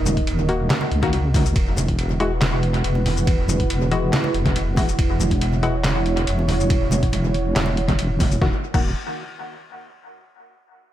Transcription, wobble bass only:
0, 0, Header, 1, 2, 480
1, 0, Start_track
1, 0, Tempo, 428571
1, 1745, Time_signature, 4, 2, 24, 8
1, 12235, End_track
2, 0, Start_track
2, 0, Title_t, "Wobble bass"
2, 0, Program_c, 0, 39
2, 0, Note_on_c, 0, 27, 101
2, 766, Note_off_c, 0, 27, 0
2, 1025, Note_on_c, 0, 37, 94
2, 1727, Note_off_c, 0, 37, 0
2, 1745, Note_on_c, 0, 28, 101
2, 3167, Note_off_c, 0, 28, 0
2, 3184, Note_on_c, 0, 28, 100
2, 4606, Note_off_c, 0, 28, 0
2, 4865, Note_on_c, 0, 28, 97
2, 5567, Note_off_c, 0, 28, 0
2, 5585, Note_on_c, 0, 28, 100
2, 7007, Note_off_c, 0, 28, 0
2, 7025, Note_on_c, 0, 28, 101
2, 8447, Note_off_c, 0, 28, 0
2, 8464, Note_on_c, 0, 28, 97
2, 9406, Note_off_c, 0, 28, 0
2, 9425, Note_on_c, 0, 27, 97
2, 9563, Note_off_c, 0, 27, 0
2, 9790, Note_on_c, 0, 27, 102
2, 10014, Note_off_c, 0, 27, 0
2, 12235, End_track
0, 0, End_of_file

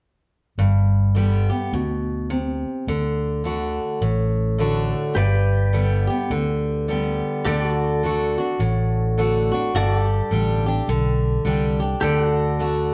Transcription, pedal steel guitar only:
0, 0, Header, 1, 2, 480
1, 0, Start_track
1, 0, Key_signature, 1, "major"
1, 0, Tempo, 571973
1, 493, Time_signature, 4, 2, 24, 8
1, 10851, End_track
2, 0, Start_track
2, 0, Title_t, "Pedal steel guitar"
2, 0, Program_c, 0, 26
2, 4322, Note_on_c, 0, 67, 62
2, 4333, Note_on_c, 0, 71, 59
2, 4344, Note_on_c, 0, 74, 57
2, 6230, Note_off_c, 0, 67, 0
2, 6236, Note_off_c, 0, 71, 0
2, 6242, Note_off_c, 0, 74, 0
2, 6255, Note_on_c, 0, 67, 66
2, 6261, Note_on_c, 0, 69, 65
2, 6272, Note_on_c, 0, 74, 64
2, 6423, Note_off_c, 0, 67, 0
2, 6423, Note_on_c, 0, 66, 66
2, 8155, Note_off_c, 0, 66, 0
2, 8158, Note_off_c, 0, 69, 0
2, 8164, Note_off_c, 0, 74, 0
2, 8189, Note_on_c, 0, 66, 61
2, 8196, Note_on_c, 0, 69, 65
2, 8205, Note_on_c, 0, 74, 57
2, 8357, Note_off_c, 0, 66, 0
2, 8357, Note_on_c, 0, 67, 61
2, 10075, Note_off_c, 0, 67, 0
2, 10078, Note_on_c, 0, 67, 57
2, 10079, Note_off_c, 0, 69, 0
2, 10088, Note_off_c, 0, 74, 0
2, 10089, Note_on_c, 0, 69, 61
2, 10105, Note_on_c, 0, 74, 66
2, 10246, Note_off_c, 0, 67, 0
2, 10246, Note_on_c, 0, 66, 57
2, 10851, Note_off_c, 0, 66, 0
2, 10851, Note_off_c, 0, 69, 0
2, 10851, Note_off_c, 0, 74, 0
2, 10851, End_track
0, 0, End_of_file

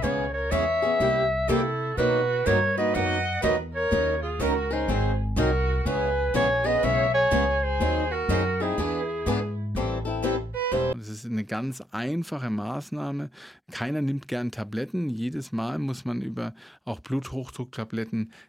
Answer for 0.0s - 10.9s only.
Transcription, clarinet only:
0, 0, Header, 1, 2, 480
1, 0, Start_track
1, 0, Tempo, 485830
1, 27, Time_signature, 4, 2, 24, 8
1, 10798, End_track
2, 0, Start_track
2, 0, Title_t, "Clarinet"
2, 0, Program_c, 0, 71
2, 33, Note_on_c, 0, 73, 85
2, 332, Note_off_c, 0, 73, 0
2, 338, Note_on_c, 0, 73, 84
2, 510, Note_on_c, 0, 76, 102
2, 524, Note_off_c, 0, 73, 0
2, 1471, Note_on_c, 0, 69, 82
2, 1486, Note_off_c, 0, 76, 0
2, 1950, Note_off_c, 0, 69, 0
2, 1956, Note_on_c, 0, 71, 92
2, 2440, Note_on_c, 0, 73, 101
2, 2455, Note_off_c, 0, 71, 0
2, 2739, Note_off_c, 0, 73, 0
2, 2749, Note_on_c, 0, 75, 86
2, 2918, Note_on_c, 0, 78, 97
2, 2933, Note_off_c, 0, 75, 0
2, 3390, Note_off_c, 0, 78, 0
2, 3396, Note_on_c, 0, 75, 90
2, 3532, Note_off_c, 0, 75, 0
2, 3707, Note_on_c, 0, 73, 85
2, 4149, Note_off_c, 0, 73, 0
2, 4176, Note_on_c, 0, 68, 79
2, 4365, Note_on_c, 0, 70, 95
2, 4380, Note_off_c, 0, 68, 0
2, 4671, Note_on_c, 0, 72, 82
2, 4686, Note_off_c, 0, 70, 0
2, 5109, Note_off_c, 0, 72, 0
2, 5328, Note_on_c, 0, 70, 84
2, 5757, Note_off_c, 0, 70, 0
2, 5757, Note_on_c, 0, 70, 70
2, 5798, Note_on_c, 0, 71, 97
2, 5813, Note_off_c, 0, 70, 0
2, 6277, Note_off_c, 0, 71, 0
2, 6284, Note_on_c, 0, 73, 107
2, 6583, Note_on_c, 0, 75, 98
2, 6597, Note_off_c, 0, 73, 0
2, 6760, Note_on_c, 0, 76, 110
2, 6775, Note_off_c, 0, 75, 0
2, 7052, Note_off_c, 0, 76, 0
2, 7058, Note_on_c, 0, 73, 101
2, 7541, Note_on_c, 0, 72, 89
2, 7556, Note_off_c, 0, 73, 0
2, 8031, Note_on_c, 0, 70, 87
2, 8046, Note_off_c, 0, 72, 0
2, 8520, Note_on_c, 0, 68, 75
2, 8534, Note_off_c, 0, 70, 0
2, 9467, Note_off_c, 0, 68, 0
2, 10798, End_track
0, 0, End_of_file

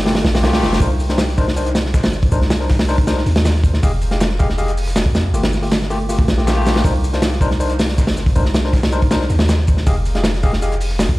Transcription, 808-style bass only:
0, 0, Header, 1, 2, 480
1, 0, Start_track
1, 0, Key_signature, -3, "minor"
1, 0, Tempo, 377358
1, 1030, Time_signature, 4, 2, 24, 8
1, 14231, End_track
2, 0, Start_track
2, 0, Title_t, "808-style bass"
2, 0, Program_c, 0, 38
2, 0, Note_on_c, 0, 31, 102
2, 290, Note_off_c, 0, 31, 0
2, 309, Note_on_c, 0, 34, 93
2, 550, Note_on_c, 0, 36, 107
2, 569, Note_off_c, 0, 34, 0
2, 790, Note_on_c, 0, 29, 101
2, 809, Note_off_c, 0, 36, 0
2, 1007, Note_off_c, 0, 29, 0
2, 1022, Note_on_c, 0, 36, 101
2, 2594, Note_on_c, 0, 31, 103
2, 2613, Note_off_c, 0, 36, 0
2, 2931, Note_off_c, 0, 31, 0
2, 2951, Note_on_c, 0, 36, 101
2, 4132, Note_off_c, 0, 36, 0
2, 4151, Note_on_c, 0, 39, 94
2, 4852, Note_off_c, 0, 39, 0
2, 4876, Note_on_c, 0, 29, 99
2, 6434, Note_on_c, 0, 41, 104
2, 6453, Note_off_c, 0, 29, 0
2, 6771, Note_off_c, 0, 41, 0
2, 6788, Note_on_c, 0, 31, 100
2, 7970, Note_off_c, 0, 31, 0
2, 7989, Note_on_c, 0, 34, 94
2, 8691, Note_off_c, 0, 34, 0
2, 8708, Note_on_c, 0, 36, 102
2, 10275, Note_on_c, 0, 31, 106
2, 10294, Note_off_c, 0, 36, 0
2, 10611, Note_off_c, 0, 31, 0
2, 10636, Note_on_c, 0, 36, 102
2, 11814, Note_off_c, 0, 36, 0
2, 11830, Note_on_c, 0, 39, 93
2, 12532, Note_off_c, 0, 39, 0
2, 12552, Note_on_c, 0, 29, 101
2, 14106, Note_on_c, 0, 41, 106
2, 14125, Note_off_c, 0, 29, 0
2, 14231, Note_off_c, 0, 41, 0
2, 14231, End_track
0, 0, End_of_file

